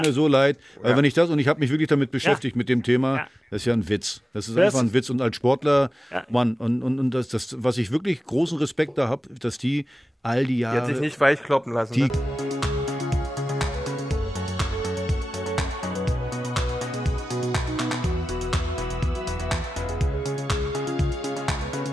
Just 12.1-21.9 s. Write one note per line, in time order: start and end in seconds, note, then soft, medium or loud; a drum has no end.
12.10 12.34 C#2 medium
12.10 12.36 C#3 medium
12.10 12.36 G#3 medium
12.10 12.36 C#4 medium
12.10 12.36 F4 medium
12.10 14.09 G#4 medium
12.10 12.36 B4 loud
12.10 kick loud
12.10 closed hi-hat medium
12.14 16.04 C#5 medium
12.14 14.09 F5 medium
12.14 18.00 C#6 medium
12.26 12.51 G#4 medium
12.39 12.56 C#3 medium
12.39 12.49 C#3 medium
12.39 12.56 G#3 medium
12.39 12.56 C#4 medium
12.39 12.56 F4 medium
12.39 12.56 G#4 medium
12.39 closed hi-hat medium
12.51 12.61 C#3 medium
12.51 closed hi-hat soft
12.63 12.84 C#2 loud
12.63 12.88 G#4 medium
12.63 kick loud
12.63 clap loud
12.63 closed hi-hat medium
12.88 13.34 C#3 loud
12.88 12.98 C#3 medium
12.88 13.34 G#3 medium
12.88 13.34 C#4 medium
12.88 13.34 F4 medium
12.88 13.34 G#4 loud
12.88 closed hi-hat medium
13.00 13.10 C#3 loud
13.00 13.25 F4 medium
13.00 closed hi-hat soft
13.12 13.23 C#2 loud
13.12 kick loud
13.12 closed hi-hat medium
13.25 closed hi-hat soft
13.37 13.46 C#3 medium
13.37 13.47 C#3 medium
13.37 13.46 G#3 medium
13.37 13.46 C#4 medium
13.37 13.46 F4 medium
13.37 13.62 G#4 medium
13.37 13.46 G#4 medium
13.37 closed hi-hat medium
13.49 13.67 C#3 medium
13.49 13.60 C#3 loud
13.49 13.67 G#3 medium
13.49 13.67 C#4 medium
13.49 13.67 F4 medium
13.49 13.67 G#4 medium
13.49 closed hi-hat soft
13.61 13.82 C#2 medium
13.61 kick loud
13.61 clap loud
13.61 closed hi-hat medium
13.74 13.99 B4 medium
13.74 closed hi-hat soft
13.86 13.97 C#3 medium
13.86 14.33 A3 medium
13.86 14.32 C#4 medium
13.86 14.32 F#4 medium
13.86 14.33 B4 loud
13.86 closed hi-hat medium
13.99 14.09 C#3 medium
13.99 closed hi-hat soft
14.10 14.31 F#1 loud
14.10 14.27 A4 loud
14.10 16.06 A4 medium
14.10 19.97 F#5 medium
14.10 kick loud
14.10 closed hi-hat medium
14.35 14.46 F#2 medium
14.35 14.53 A3 medium
14.35 14.53 C#4 medium
14.35 14.53 F#4 medium
14.35 14.60 A4 medium
14.35 14.53 A4 medium
14.35 closed hi-hat medium
14.48 14.58 F#2 medium
14.48 closed hi-hat medium
14.60 14.80 F#1 medium
14.60 kick loud
14.60 clap loud
14.60 closed hi-hat medium
14.72 15.05 A4 loud
14.84 14.95 F#2 medium
14.84 15.31 A3 loud
14.84 15.31 C#4 medium
14.84 15.31 F#4 medium
14.84 15.31 A4 loud
14.84 closed hi-hat medium
14.97 15.07 F#2 loud
14.97 closed hi-hat soft
15.09 15.19 F#1 medium
15.09 kick loud
15.09 closed hi-hat medium
15.21 15.54 A4 loud
15.21 closed hi-hat soft
15.34 15.44 F#2 medium
15.34 15.43 A3 medium
15.34 15.43 C#4 medium
15.34 15.43 F#4 medium
15.34 15.43 A4 medium
15.34 closed hi-hat medium
15.46 15.56 F#2 medium
15.46 15.64 A3 medium
15.46 15.64 C#4 medium
15.46 15.64 F#4 medium
15.46 15.64 A4 loud
15.46 closed hi-hat soft
15.58 15.68 F#1 loud
15.58 kick loud
15.58 clap loud
15.58 closed hi-hat medium
15.71 closed hi-hat soft
15.83 15.93 F#2 loud
15.83 16.29 B2 medium
15.83 16.29 B3 medium
15.83 16.29 C#4 medium
15.83 16.29 D#4 medium
15.83 16.29 G#4 loud
15.83 closed hi-hat medium
15.95 16.05 F#2 medium
15.95 16.12 B4 medium
15.95 closed hi-hat soft
16.07 16.28 B1 loud
16.07 19.97 B4 medium
16.07 18.02 D#5 medium
16.07 kick loud
16.07 closed hi-hat medium
16.20 16.45 B4 medium
16.32 16.50 B2 medium
16.32 16.42 B2 medium
16.32 16.50 B3 medium
16.32 16.50 C#4 medium
16.32 16.50 D#4 medium
16.32 16.50 F#4 medium
16.32 closed hi-hat medium
16.44 16.55 B2 medium
16.44 closed hi-hat medium
16.57 16.77 B1 loud
16.57 16.81 B4 medium
16.57 kick loud
16.57 clap loud
16.57 closed hi-hat medium
16.69 closed hi-hat soft
16.81 16.91 B2 medium
16.81 17.28 B2 medium
16.81 17.28 B3 medium
16.81 17.28 C#4 medium
16.81 17.28 D#4 medium
16.81 17.28 F#4 loud
16.81 closed hi-hat medium
16.93 17.04 B2 loud
16.93 17.18 G#4 loud
16.93 closed hi-hat soft
17.06 17.16 B1 loud
17.06 kick loud
17.06 closed hi-hat medium
17.18 closed hi-hat soft
17.30 17.48 B2 medium
17.30 17.41 B2 medium
17.30 17.48 B3 medium
17.30 17.48 C#4 medium
17.30 17.48 D#4 medium
17.30 17.55 F#4 loud
17.30 17.48 G#4 medium
17.30 closed hi-hat medium
17.43 17.53 B2 loud
17.43 closed hi-hat medium
17.55 17.75 B1 medium
17.55 kick loud
17.55 clap loud
17.55 closed hi-hat medium
17.67 17.92 D#4 medium
17.67 closed hi-hat soft
17.79 17.90 B2 medium
17.79 18.26 E3 medium
17.79 18.26 B3 medium
17.79 18.26 E4 medium
17.79 18.26 F#4 medium
17.79 18.26 B4 medium
17.79 clap medium
17.79 closed hi-hat medium
17.92 18.02 B2 medium
17.92 clap medium
17.92 closed hi-hat medium
18.04 18.25 E2 loud
18.04 18.21 F#4 loud
18.04 19.99 E5 medium
18.04 19.99 E6 medium
18.04 kick loud
18.04 closed hi-hat medium
18.29 18.39 E1 medium
18.29 18.46 E3 medium
18.29 18.46 B3 medium
18.29 18.46 E4 medium
18.29 18.46 F#4 medium
18.29 18.54 F#4 medium
18.29 18.46 B4 medium
18.29 closed hi-hat medium
18.41 18.51 E1 medium
18.41 closed hi-hat medium
18.53 18.74 E2 loud
18.53 kick loud
18.53 clap loud
18.53 closed hi-hat medium
18.66 18.99 F#4 medium
18.78 18.88 E1 medium
18.78 19.24 E3 medium
18.78 19.24 B3 medium
18.78 19.24 E4 medium
18.78 19.24 F#4 medium
18.78 19.24 B4 loud
18.78 closed hi-hat medium
18.90 19.01 E1 loud
18.90 closed hi-hat medium
19.02 19.13 E2 medium
19.02 kick loud
19.02 closed hi-hat medium
19.15 19.48 F#4 loud
19.15 closed hi-hat soft
19.27 19.37 E1 medium
19.27 19.37 E3 medium
19.27 19.37 B3 medium
19.27 19.37 E4 medium
19.27 19.37 F#4 medium
19.27 19.37 B4 medium
19.27 closed hi-hat medium
19.39 19.50 E1 medium
19.39 19.57 E3 medium
19.39 19.57 B3 medium
19.39 19.57 E4 medium
19.39 19.57 F#4 medium
19.39 19.57 B4 medium
19.39 closed hi-hat medium
19.52 19.62 E2 loud
19.52 kick loud
19.52 clap loud
19.52 closed hi-hat medium
19.64 closed hi-hat soft
19.76 19.86 E1 medium
19.76 20.23 C#3 loud
19.76 20.23 G#3 medium
19.76 20.23 C#4 medium
19.76 20.23 F4 medium
19.76 20.23 B4 loud
19.76 closed hi-hat medium
19.89 19.99 E1 medium
19.89 20.05 G#4 medium
19.89 closed hi-hat medium
20.01 20.21 C#2 medium
20.01 21.93 G#4 medium
20.01 21.93 C#5 medium
20.01 21.93 F5 medium
20.01 21.93 C#6 medium
20.01 kick loud
20.01 closed hi-hat medium
20.13 20.38 G#4 loud
20.25 20.43 C#3 medium
20.25 20.36 C#3 medium
20.25 20.43 G#3 medium
20.25 20.43 C#4 medium
20.25 20.43 F4 medium
20.25 20.43 G#4 medium
20.25 closed hi-hat medium
20.38 20.48 C#3 medium
20.38 closed hi-hat medium
20.50 20.70 C#2 loud
20.50 20.75 G#4 medium
20.50 kick loud
20.50 clap loud
20.50 closed hi-hat medium
20.75 21.21 C#3 loud
20.75 20.85 C#3 medium
20.75 21.21 G#3 medium
20.75 21.21 C#4 medium
20.75 21.21 F4 medium
20.75 21.21 G#4 loud
20.75 closed hi-hat medium
20.87 20.97 C#3 loud
20.87 21.12 F4 loud
20.87 closed hi-hat medium
20.99 21.10 C#2 loud
20.99 kick loud
20.99 closed hi-hat medium
21.12 closed hi-hat soft
21.24 21.34 C#3 medium
21.24 21.33 C#3 medium
21.24 21.33 G#3 medium
21.24 21.33 C#4 medium
21.24 21.33 F4 medium
21.24 21.49 G#4 loud
21.24 21.33 G#4 medium
21.24 closed hi-hat medium
21.36 21.46 C#3 loud
21.36 21.54 C#3 medium
21.36 21.54 G#3 medium
21.36 21.54 C#4 medium
21.36 21.54 F4 medium
21.36 21.54 G#4 medium
21.36 closed hi-hat medium
21.48 21.69 C#2 medium
21.48 kick loud
21.48 clap loud
21.48 closed hi-hat medium
21.61 21.86 B4 loud
21.61 closed hi-hat soft
21.73 21.83 C#3 medium
21.73 21.93 A3 medium
21.73 21.93 C#4 medium
21.73 21.93 F#4 medium
21.73 21.93 B4 loud
21.73 closed hi-hat medium
21.86 21.93 C#3 medium
21.86 closed hi-hat medium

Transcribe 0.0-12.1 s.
mir so leid. Weil wenn ich das, und ich habe mich wirklich damit beschäftigt, mit dem Thema, Ja. Das ist ja ein Witz. Das ist Das- einfach ein Witz. Und als Sportler, Ja. Mann, und, und, und das, das, was ich wirklich großen Respekt da habe, dass die all die Die hat sich Jahre. nicht weichkloppen lassen. Die ne?